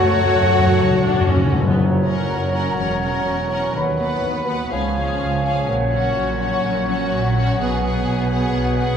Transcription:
Already playing: F#2 F#3 A3 F#4 C#5 F#5
0.04 F#2
0.12 F#2
0.19 F#2
0.24 F#3 A4
0.35 F#2
0.43 F#2
0.51 F#2 A3
0.59 F#2
0.67 F#2
0.75 F#2 C#3
0.82 F#2
0.90 F#2
0.98 F#2
1.02 F#2 A3 D4
1.14 F#2
1.21 F#2
1.28 F#2 C#4 A4
1.36 F#2
1.44 F#2
1.52 F#2 A3
1.60 F#2
1.68 F#2 B3
1.79 F#1 F#2 F#3 C#5 A#5
2.04 F#3 C#4 A#4 F#5
2.29 F#1 F#2 A#4
2.53 C#4 F#4 A#4 F#5
2.77 E1 E2 E3 C#4 A#4 F#5
3.02 C#4 A#4 F#5
3.26 E1 E2 F#4
3.49 C#4 A#4 C#5 F#5
3.75 D#2 D#3 B4 B5
3.99 B3 B4 F#5
4.23 D#2 F#4
4.47 B3 B4 F#5
4.71 C#2 C#3 F3 C#4 G#4 C#5 F5 G#5
4.96 C#4 G#4 F5
5.20 C#2 F4
5.45 C#4 G#4 C#5 F5
5.69 A#1 A#2 F#3 F#5
5.93 F#3 C#4 F#4 F#5
6.17 A#1 A#2 F#4
6.40 C#4 F#4 F#5
6.64 A#1 A#2
6.88 F#3 C#4 F#4 F#5
7.12 A#1 A#2 F#4
7.36 C#4 F#4 F#5
7.60 B1 B2 B3 G#4 B4 F#5 G#5
7.84 B3 G#4 F#5
8.08 B1 B2 F#4
8.31 B3 G#4 B4 F#5
8.55 B1 B2
8.79 B3 G#4 F#5

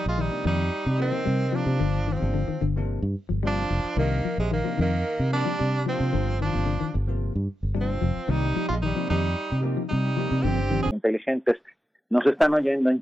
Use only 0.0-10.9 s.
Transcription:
Already playing: F3
0.06 A#1 G#3 F4
0.18 D#3 G3 D#4
0.30 C3 F3 A#3 D4
0.45 F2 D#3 G3 D#4
0.86 C3
0.98 C3 D#3 F3 A#3 C4 D#4
1.12 F3
1.25 C3 G3
1.52 C3 F3 A#3 D4 D#4
1.66 C3
1.80 G1 D3
2.07 D#3 F3
2.13 C4
2.20 G1 C3 F3 A#3 D4
2.34 D3
2.48 D#3, muted fingered electric bass stroke
2.61 G1 D3
2.76 C3 F3 A#3 D4
3.02 G2
3.29 G1 F3
3.43 C3 F3 G3 A#3 D4
3.47 D4
3.70 F1, muted clean electric guitar stroke
3.84 muted fingered electric bass stroke
3.96 C2 C3 D#3 F3 A#3 D4
4.25 F3
4.38 A#1 C3 G#3
4.51 D#3 A#3
4.64 C3 F3 A#3 D4
4.78 F2 D#3
4.82 A#3
5.19 C3
5.32 C3 F3 G3 A#3 D4
5.46 F3
5.59 C3 G3
5.86 C3 F3 A#3 C4 D4
5.90 F3
6.00 C3
6.13 G1 D3
6.41 D#3 F3 D4
6.52 G1 C3 F3 A#3 D4
6.66 D3
6.80 D#3, muted fingered electric bass stroke
6.94 G1, muted clean electric guitar stroke
7.07 C3 F3 A#3 F4
7.36 G2
7.63 G1
7.75 C3 F3 G3 A#3 D4
7.81 F3 C4
8.01 F1 F3
8.17 muted fingered electric bass stroke
8.28 C2 C3 D#3 F3 A#3 D#4 G4
8.32 G3
8.43 D#4 G4
8.56 F3 A#3 D#4 G4
8.68 A#1 G#3 F4
8.82 D#3 G3 D#4
8.94 C3 F3 A#3 C4 D#4, muted clean electric guitar stroke
9.10 F2 D#3 G3 A#3 D#4 G4
9.51 C3 D#4 G4
9.61 C3 F3 A#3 D#4
9.66 D#4 G4
9.77 F3
9.89 C3 G3 D#4
10.05 D#4 G4
10.17 C3 F3 A#3 D#4 G4
10.32 C3
10.42 G1 D3 F3 C4 D4 G4
10.59 C4 D4 G4
10.70 D#3 F3 C4 D4 G4
10.83 G1 C3 F3 A#3 C4 D4 G#4

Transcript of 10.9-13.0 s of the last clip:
inteligentes. Nos están oyendo en